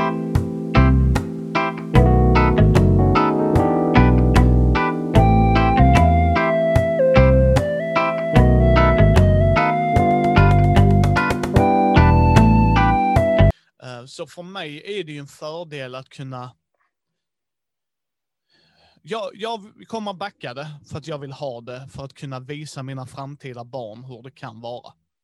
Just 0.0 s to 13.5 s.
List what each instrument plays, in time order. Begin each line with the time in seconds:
Already playing: tine electric piano E3 A3 C4 G4
0.18 cajon slap
0.35 cajon bass
0.58 cajon slap
0.75 fingered electric bass C2, clean electric guitar C4 E4 G4 C5, cajon slap
0.97 cajon slap
1.15 cajon bass, cajon slap
1.38 cajon slap
1.55 clean electric guitar E4 G4 C5, cajon slap
1.78 muted clean electric guitar stroke, cajon slap
1.94 fingered electric bass B1, tine electric piano D#3 A3 B3, clean electric guitar B3, cajon bass
1.99 tine electric piano E4
2.06 tine electric piano F#4
2.17 cajon slap
2.35 clean electric guitar D#4 A4 B4, cajon slap
2.58 fingered electric bass G#1, clean electric guitar G#3, cajon slap
2.75 fingered electric bass F#1, clean electric guitar F#3, tine electric piano A3 D#4, cajon bass, cajon slap
2.98 tine electric piano C#4 F#4, cajon slap
3.15 clean electric guitar D#4 A4 B4, tine electric piano D#4 G#4, cajon slap
3.38 tine electric piano D#4 A4, cajon slap
3.53 tine electric piano E3 B3, cajon bass
3.57 tine electric piano D4 G4
3.78 cajon slap
3.95 fingered electric bass B1, clean electric guitar B3 D4 G4 B4, cajon slap
4.18 muted clean electric guitar stroke, cajon slap
4.36 fingered electric bass B1, clean electric guitar B3, cajon bass, cajon slap
4.58 cajon slap
4.75 clean electric guitar D4 G4 B4, cajon slap
4.99 cajon slap
5.13 fingered electric bass A1, tine electric piano E3 A3 C4, clean electric guitar A3, soft synth lead G5, cajon bass
5.19 tine electric piano G4
5.38 cajon slap
5.56 clean electric guitar E4 G4 C5, cajon slap
5.77 fingered electric bass C2, clean electric guitar C4, soft synth lead F5, cajon slap
5.95 fingered electric bass E2, clean electric guitar E4, cajon bass, cajon slap
6.18 cajon slap
6.36 clean electric guitar E4 G4 C5, soft synth lead E5, cajon slap
6.58 cajon slap
6.76 cajon bass
6.99 soft synth lead C5, cajon slap
7.15 fingered electric bass C2, clean electric guitar C4 E4 G4 C5, cajon slap
7.39 cajon slap
7.56 soft synth lead D5, cajon bass, cajon slap
7.79 soft synth lead E5, cajon slap
7.96 clean electric guitar E4 G4 C5, cajon slap
8.18 muted clean electric guitar stroke, cajon slap
8.33 fingered electric bass B1, tine electric piano D#3 A3, clean electric guitar B3, cajon bass
8.37 tine electric piano B3 F#4, soft synth lead D#5
8.58 soft synth lead E5, cajon slap
8.76 clean electric guitar D#4 A4 B4, cajon slap
8.98 fingered electric bass G#1, clean electric guitar G#3, cajon slap
9.16 fingered electric bass F#1, clean electric guitar F#3, soft synth lead D#5, cajon bass, cajon slap
9.38 soft synth lead E5, cajon slap
9.56 clean electric guitar D#4 A4 B4, soft synth lead F5, cajon slap
9.79 cajon slap
9.93 tine electric piano D3 G3, cajon bass, cajon slap
9.98 tine electric piano B3 F4
10.11 cajon slap
10.19 cajon slap
10.24 cajon slap
10.36 fingered electric bass G1, clean electric guitar G3 D4 F4 B4, cajon slap
10.38 cajon slap
10.51 cajon slap
10.59 muted clean electric guitar stroke, cajon slap
10.64 cajon slap
10.76 fingered electric bass G1, clean electric guitar G3, cajon bass, cajon slap
10.90 cajon slap
10.99 cajon slap
11.04 cajon slap
11.16 clean electric guitar D4 F4 B4, cajon slap
11.30 cajon slap
11.39 cajon slap
11.43 cajon slap
11.54 tine electric piano G3 B3 D4, soft synth lead G5, cajon bass
11.59 tine electric piano E4 B4
11.78 cajon slap
11.96 fingered electric bass E1, clean electric guitar E3 D4 G4 B4, soft synth lead A5, cajon slap
12.19 cajon slap
12.36 fingered electric bass A1, clean electric guitar A3, cajon bass, cajon slap
12.58 cajon slap
12.76 clean electric guitar D4 G4 B4, soft synth lead G5, cajon slap
12.99 cajon slap
13.16 soft synth lead E5, cajon bass
13.38 fingered electric bass G1, clean electric guitar G3, cajon slap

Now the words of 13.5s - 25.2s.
Uh, så för mig är det ju en fördel att kunna jag, jag kommer backa det för att jag vill ha det, för att kunna visa mina framtida barn hur det kan vara.